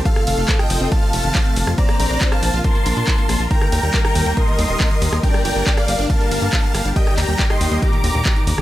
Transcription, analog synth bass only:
\new Staff \with { instrumentName = "Analog synth bass" } { \clef bass \time 4/4 \key ees \lydian \tempo 4 = 139 r8 f,,16 f,,16 r8 f,,16 f,,16 r8 f,,16 f,,16 r8 f,,16 f,16 | r8 bes,,16 bes,,16 r8 bes,,16 bes,,16 r8 bes,,16 bes,16 r8 bes,,16 bes,,16 | r8 ees,16 ees,16 r8 ees,16 ees,16 r8 ees,16 ees,,16 r8 ees,16 ees,16 | r8 g,,16 g,,16 r8 g,,16 g,,16 r8 g,,16 g,16 r8 g,,16 g,,16 |
r8 ees,16 ees,16 r8 ees,16 ees,16 r8 ees,16 ees,16 r8 ees,16 ees,,16 | }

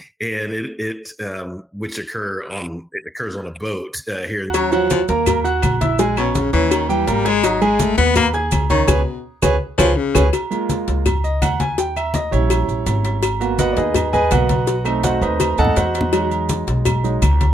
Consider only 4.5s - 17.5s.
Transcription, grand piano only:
<<
  \new Staff \with { instrumentName = "Grand piano" } { \time 4/4 \key cis \mixolydian \tempo 4 = 166 <cis' cis'' cis'''>8 <fis fis' fis''>4 <ais ais' ais''>4 <fis' fis'' fis'''>4 <e' e'' e'''>8 | <gis gis' gis''>8 <cis' cis'' cis'''>4 <cis' cis'' cis'''>4 <g g' g''>8 <ais ais' ais''>8 <gis' gis'' gis'''>8 | <dis' dis'' dis'''>8 <gis gis' gis''>4 <b b' b''>4 <gis' gis'' gis'''>4 <cis' cis'' cis'''>8 | <gis' b' cis''>8 r4 <gis' b' cis''>8 r8 <gis' b' cis''>8 r8 <gis' b' cis''>8 |
r2 r8 dis''8 fis''8 gis''8 | g''8 e''8 dis''8 cis''2~ cis''8 | r4 <fis' b' dis'' fis''>8 <dis' gis' b' d'' dis''>4 <gis' b' dis'' gis''>8 <b' dis'' fis''>4~ | <b' dis'' fis''>8 r8 <fis' c'' dis'' fis''>8 <dis' b' c'' dis''>4 <a' dis'' fis'' a''>8 <fis' c'' dis'' fis''>4~ |
<fis' c'' dis'' fis''>8 r2. r8 | }
  \new Staff \with { instrumentName = "Grand piano" } { \time 4/4 \key cis \mixolydian r1 | r1 | r1 | r1 |
r8 <gis ais eis'>4. r2 | r4. <g cis' e'>2~ <g cis' e'>8 | r8 <ais b fis'>4. r4 <ais b fis'>8 r8 | r8 <a c' dis'>2 <a c' dis'>8 r4 |
<fis gis dis'>2~ <fis gis dis'>8 <fis gis dis'>8 r4 | }
>>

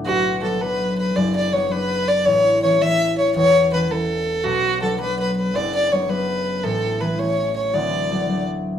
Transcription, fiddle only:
\new Staff \with { instrumentName = "Fiddle" } { \time 6/8 \key b \minor \tempo 4. = 109 fis'4 a'8 b'4 b'8 | d''8 d''8 cis''8 b'4 d''8 | cis''4 cis''8 e''4 cis''8 | cis''4 b'8 a'4. |
fis'4 a'8 b'8 b'8 b'8 | d''8 d''8 cis''8 b'4. | a'4 b'8 cis''4 cis''8 | d''2 r4 | }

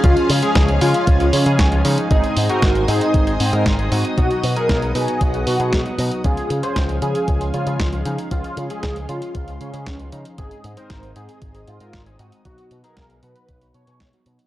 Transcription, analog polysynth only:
\new Staff \with { instrumentName = "Analog polysynth" } { \time 4/4 \key des \major \tempo 4 = 116 <f aes des' f'>8. <f aes des' aes'>8. <f aes des' f'>8. <f aes des' f'>8 <f aes des' aes'>8 <f aes des' f'>16 <f aes des' ees'>8 | <aes, aes c' ees' aes'>8. <aes, aes c' ees' bes'>8. <aes, aes c' ees' aes'>8. <aes, aes c' ees' aes'>8 <aes, aes c' ees' bes'>8 <aes, aes c' ees' aes'>16 <aes c' ees' ges'>8 | <ces ges ces' ees' ges'>8. <ces ges ces' ees' aes'>8. <ces ges ces' ees' ges'>8. <ces ges ces' ees' ges'>8 <ces ges ces' ees' aes'>8 <ces ges ces' ees' ges'>16 <ges ces' ees' ges'>8 | <f aes des' f'>8. <f aes des' aes'>8. <f aes des' f'>8. <f aes des' f'>8 <f aes des' aes'>8 <f aes des' f'>16 <f aes des' ees'>8 |
<f aes des' f'>8. <f aes des' aes'>8. <f aes des' f'>8. <f aes des' f'>8 <f aes des' aes'>8 <f aes des' f'>16 <f aes des' ees'>8 | <aes, aes c' ees' aes'>8. <aes, aes c' ees' bes'>8. <aes, aes c' ees' aes'>8. <aes, aes c' ees' aes'>8 <aes, aes c' ees' bes'>8 <aes, aes c' ees' aes'>16 <aes c' ees' ges'>8 | <ces ges ces' ees' ges'>8. <ces ges ces' ees' aes'>8. <ces ges ces' ees' ges'>8. <ces ges ces' ees' ges'>8 <ces ges ces' ees' aes'>8 <ces ges ces' ees' ges'>16 <ces ges ces' ees' ges'>8 | }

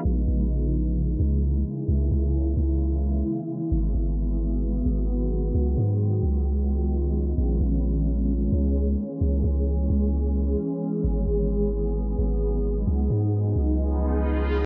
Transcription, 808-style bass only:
\new Staff \with { instrumentName = "808-style bass" } { \clef bass \time 4/4 \key cis \dorian \tempo 4 = 131 ais,,8 ais,,2 cis,4 r8 | cis,8 cis,4 cis,4. r4 | gis,,8 gis,,2 gis,,4. | cis,8 gis,4 cis,2~ cis,8 |
ais,,8 ais,,2 cis,4 r8 | cis,8 cis,4 cis,4. r4 | gis,,8 gis,,2 gis,,4. | cis,8 gis,4 cis,2~ cis,8 | }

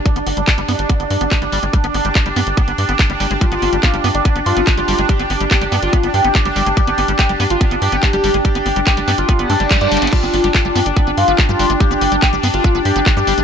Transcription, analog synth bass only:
\new Staff \with { instrumentName = "Analog synth bass" } { \clef bass \time 4/4 \key g \major \tempo 4 = 143 r16 g,,16 g,,16 g,,16 r16 g,,16 g,16 g,,16 r16 g,,16 g,16 g,,16 r16 g,,16 g,,16 g,,16 | r16 g,,16 g,,16 g,,16 r16 g,,16 g,16 g,,16 r16 g,,16 g,16 g,,16 r16 g,,16 g,,16 g,,16 | r16 g,,16 g,,16 g,,16 r16 g,,16 g,16 g,,16 r16 g,,16 g,16 g,,16 r16 g,,16 g,,16 g,,16 | r16 g,,16 g,,16 g,,16 r16 g,,16 g,16 g,,16 r16 g,,16 g,16 g,,16 r16 g,,16 g,,16 g,,16 |
r16 g,,16 g,,16 g,,16 r16 g,,16 g,16 g,,16 r16 g,,16 g,16 g,,16 r16 g,,16 g,,16 g,,16 | r16 g,,16 g,,16 g,,16 r16 g,,16 g,16 g,,16 r16 g,,16 g,16 g,,16 r16 g,16 g,,16 g,,16 | r16 g,,16 g,,16 g,,16 r16 g,,16 g,16 g,,16 r16 g,,16 g,16 g,,16 r16 g,16 g,,16 g,,16 | r16 g,,16 g,,16 g,,16 r16 g,,16 g,16 g,,16 r16 g,,16 g,16 g,,16 r16 g,16 g,,16 g,,16 | }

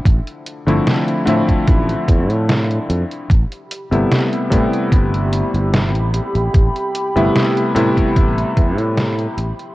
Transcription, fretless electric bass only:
\new Staff \with { instrumentName = "Fretless electric bass" } { \clef bass \time 4/4 \key a \minor \tempo 4 = 74 a,,16 r8 g,,16 r8 a,16 r16 a,,16 r16 e,16 a,8 r16 f,16 r16 | a,,16 r8 g,,16 r8 a,16 r16 g,,8 r16 g,,8 a,,16 r16 a,,16 | a,,16 r8 g,,16 r8 a,16 r16 a,,16 r16 e,16 a,8 r16 a,,16 r16 | }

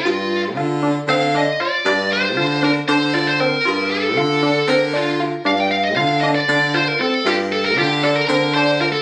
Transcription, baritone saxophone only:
\new Staff \with { instrumentName = "Baritone saxophone" } { \clef bass \time 7/8 \key g \minor \tempo 4 = 116 g,4 d4 d4 r8 | g,4 d4 d4. | g,4 d4 d4. | g,4 d4 d4 r8 |
g,4 d4 d4. | }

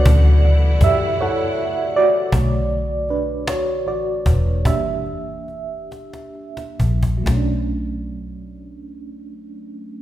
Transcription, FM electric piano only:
<<
  \new Staff \with { instrumentName = "FM electric piano" } { \time 6/8 \key b \minor \tempo 4. = 50 <fis' d''>4 <g' e''>8 <e' a' cis'' fis''>4 <fis' d''>8~ | <fis' d''>4 <d' b'>8 <fis' cis''>8 <fis' d''>4 | <g' e''>2 r4 | <fis a cis' d'>2. | }
  \new Staff \with { instrumentName = "FM electric piano" } { \clef bass \time 6/8 \key b \minor <cis e fis>8 r2 r8 | <d a>4. r4. | <e g ais d'>8 r2 r8 | r2. | }
>>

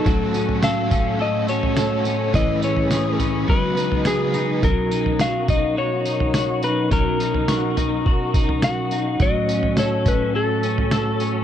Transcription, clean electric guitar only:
\new Staff \with { instrumentName = "Clean electric guitar" } { \time 4/4 \key fis \major \tempo 4 = 105 fis8 cis'8 a'8 cis'8 a'8 cis'8 a'8 cis'8 | e8 cis'8 gis'8 cis'8 fis8 dis'8 gis'8 dis'8 | fis8 dis'8 fis'8 dis'8 fis'8 dis'8 fis'8 dis'8 | fis8 dis'8 fis'8 dis'8 fis'8 dis'8 fis'8 dis'8 |
fis8 cis'8 a'8 cis'8 a'8 cis'8 a'8 cis'8 | }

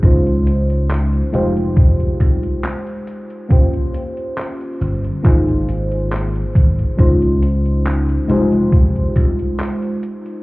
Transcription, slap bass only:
\new Staff \with { instrumentName = "Slap bass" } { \clef bass \time 4/4 \key f \minor \tempo 4 = 69 des,4. f,,4 c,8 r4 | r4. g,,8 aes,,4. aes,,8 | des,4. f,,4 c,8 r4 | }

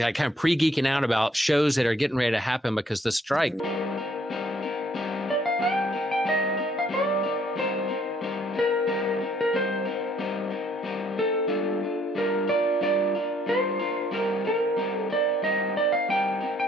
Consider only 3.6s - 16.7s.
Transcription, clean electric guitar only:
\new Staff \with { instrumentName = "Clean electric guitar" } { \time 4/4 \key ees \lydian \tempo 4 = 92 <g c' ees' bes'>8 <c' ees' bes'>8 <g c' ees' bes'>8 <c' ees' bes'>8 <g c' ees' bes'>8 <c' ees' bes'>8 <g c' ees' bes'>8 <c' ees' bes'>8 | <g c' ees' bes'>8 <c' ees' bes'>8 <g c' ees' bes'>8 <c' ees' bes'>8 <g c' ees' bes'>8 <c' ees' bes'>8 <g c' ees' bes'>8 <c' ees' bes'>8 | <g c' ees' bes'>8 <c' ees' bes'>8 <g c' ees' bes'>8 <c' ees' bes'>8 <g c' ees' bes'>8 <c' ees' bes'>8 <g c' ees' bes'>8 <c' ees'>8 | <g d' f'>8 <d' f'>8 <g d' f' bes'>8 <d' f' bes'>8 <g d' f' bes'>8 <d' f' bes'>8 <g d' f' bes'>8 <d' f' bes'>8 |
<g c' ees' bes'>8 <c' ees' bes'>8 <g c' ees' bes'>8 <c' ees' bes'>8 <g c' ees' bes'>8 <c' ees' bes'>8 <g c' ees' bes'>8 <c' ees' bes'>8 | }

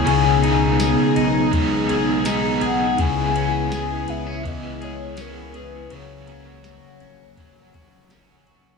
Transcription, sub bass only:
\new Staff \with { instrumentName = "Sub bass" } { \clef bass \time 4/4 \key cis \dorian \tempo 4 = 82 cis,4~ cis,16 r16 b,,4 b,,4 b,,8 | cis,4. cis,2~ cis,8 | cis,4~ cis,16 r16 ais,,4 ais,,4 b,,8 | }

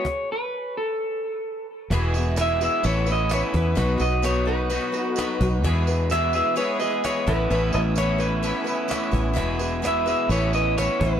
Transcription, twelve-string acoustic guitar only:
\new Staff \with { instrumentName = "Twelve-string acoustic guitar" } { \time 4/4 \key e \major \tempo 4 = 129 r1 | <e gis b e' gis'>8 <b e' gis'>8 <gis b e' gis'>8 <b e' gis'>8 <a cis' e' b'>8 <cis' e' b'>8 <a cis' e' b'>8 <cis' e' b'>8 | <b, b dis' fis' b'>8 <dis' fis' b'>8 <b dis' fis' b'>8 <dis' fis' b'>8 <b, b dis' fis' b'>8 <dis' fis' b'>8 <b dis' fis' b'>8 <dis' fis' b'>8 | <e e' gis' b'>8 <e' gis' b'>8 <e e' gis' b'>8 <e' gis' b'>8 <e e' gis' b'>8 <e' gis' b'>8 <e e' gis' b'>8 <cis' e' b'>8 |
<a cis' e' b'>8 <cis' e' b'>8 <a cis' e' b'>8 <cis' e' b'>8 <a cis' e' b'>8 <cis' e' b'>8 <a cis' e' b'>8 <cis' e' b'>8 | <e e' gis' b'>8 <e' gis' b'>8 <e e' gis' b'>8 <e' gis' b'>8 <a cis' e' b'>8 <cis' e' b'>8 <a cis' e' b'>8 <cis' e' b'>8 | }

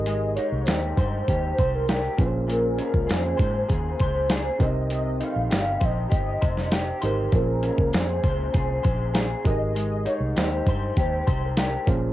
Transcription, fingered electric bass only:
\new Staff \with { instrumentName = "Fingered electric bass" } { \clef bass \time 4/4 \key aes \major \tempo 4 = 99 aes,,8. c,16 ees,8 g,8 ees,8 c,4 bes,,8~ | bes,,8. des,16 f,8 aes,8 ees,8 des,4 c,8~ | c,8. bes,,16 r8 bes,,8 g,,8 f,,4 aes,,8 | bes,,8. des,16 f,8 des,8 c,8 bes,,4 aes,,8~ |
aes,,8. c,16 ees,8 g,8 ees,8 c,4 bes,,8 | }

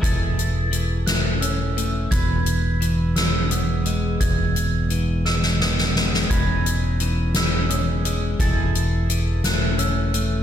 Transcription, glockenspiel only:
\new Staff \with { instrumentName = "Glockenspiel" } { \time 6/8 \key e \major \tempo 4. = 57 a'''4 r8 fis'''8 e'''4 | gis'''4 r8 e'''8 dis'''4 | gis'''4 r8 e'''8 dis'''4 | gis'''4 r8 e'''8 dis'''4 |
a'''4 r8 fis'''8 e'''4 | }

